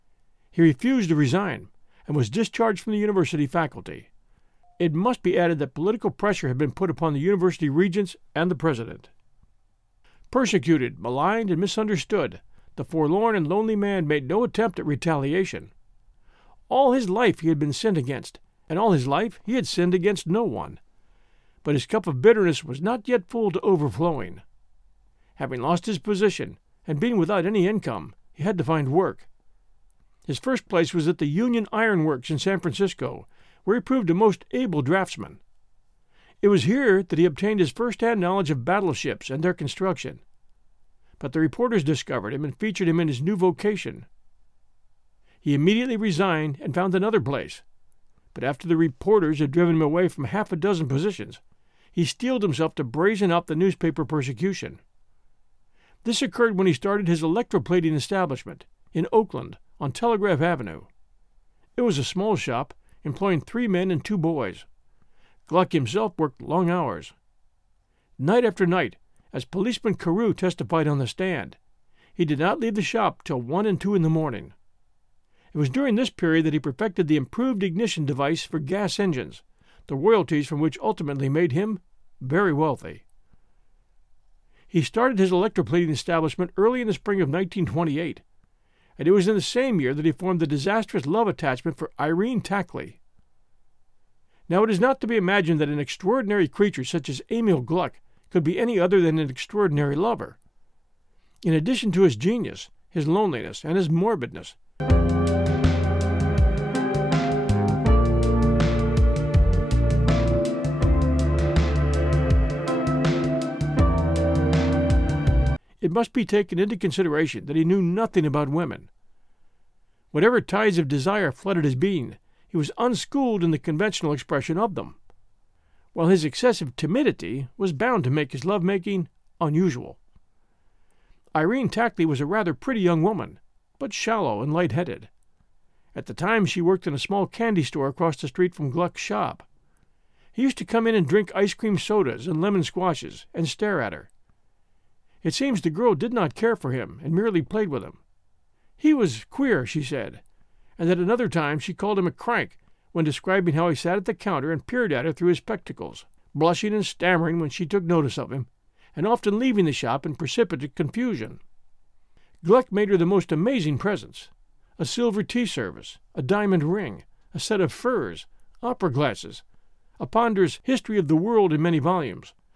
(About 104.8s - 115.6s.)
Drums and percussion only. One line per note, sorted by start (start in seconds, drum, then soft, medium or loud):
104.90 kick loud
104.90 closed hi-hat medium
104.90 high conga soft
105.09 closed hi-hat soft
105.09 high conga soft
105.27 closed hi-hat medium
105.46 snare soft
105.46 closed hi-hat soft
105.46 high conga medium
105.64 snare loud
105.64 closed hi-hat medium
105.64 high conga soft
105.83 closed hi-hat soft
105.83 high conga soft
106.01 closed hi-hat medium
106.20 closed hi-hat medium
106.20 high conga medium
106.38 kick loud
106.38 closed hi-hat medium
106.38 high conga soft
106.57 closed hi-hat soft
106.57 high conga soft
106.75 closed hi-hat loud
106.95 closed hi-hat medium
106.95 high conga medium
107.12 snare loud
107.12 closed hi-hat medium
107.12 high conga soft
107.32 closed hi-hat soft
107.32 high conga soft
107.49 closed hi-hat medium
107.68 closed hi-hat medium
107.68 high conga medium
107.86 kick loud
107.86 closed hi-hat medium
107.86 high conga soft
108.05 closed hi-hat soft
108.05 high conga soft
108.23 closed hi-hat medium
108.42 closed hi-hat soft
108.42 high conga soft
108.60 snare loud
108.60 closed hi-hat soft
108.60 high conga soft
108.79 closed hi-hat soft
108.79 high conga soft
108.97 kick loud
108.97 closed hi-hat medium
109.16 closed hi-hat medium
109.16 high conga medium
109.34 kick loud
109.34 closed hi-hat soft
109.34 high conga soft
109.53 closed hi-hat soft
109.53 high conga soft
109.71 closed hi-hat loud
109.90 closed hi-hat medium
109.90 high conga medium
110.08 snare loud
110.08 closed hi-hat soft
110.08 high conga soft
110.28 closed hi-hat soft
110.28 high conga soft
110.45 closed hi-hat medium
110.65 closed hi-hat soft
110.65 high conga medium
110.82 kick loud
110.82 closed hi-hat medium
110.82 high conga soft
111.02 closed hi-hat soft
111.02 high conga soft
111.19 closed hi-hat medium
111.39 snare soft
111.39 closed hi-hat soft
111.39 high conga medium
111.56 snare loud
111.56 closed hi-hat soft
111.56 high conga soft
111.76 closed hi-hat soft
111.76 high conga soft
111.94 closed hi-hat medium
112.13 closed hi-hat medium
112.13 high conga medium
112.30 kick loud
112.30 closed hi-hat soft
112.30 high conga soft
112.50 closed hi-hat soft
112.50 high conga soft
112.68 closed hi-hat medium
112.87 closed hi-hat medium
112.87 high conga medium
113.05 snare loud
113.05 closed hi-hat soft
113.05 high conga soft
113.24 closed hi-hat soft
113.24 high conga soft
113.42 closed hi-hat medium
113.61 closed hi-hat soft
113.61 high conga medium
113.79 kick loud
113.79 closed hi-hat medium
113.98 closed hi-hat soft
113.98 high conga soft
114.16 closed hi-hat medium
114.35 closed hi-hat medium
114.35 high conga medium
114.53 snare loud
114.53 closed hi-hat soft
114.53 high conga soft
114.73 closed hi-hat soft
114.73 high conga soft
114.90 kick loud
114.90 closed hi-hat medium
115.09 closed hi-hat medium
115.09 high conga medium
115.27 kick loud
115.27 closed hi-hat medium
115.27 high conga soft
115.46 closed hi-hat soft
115.46 high conga soft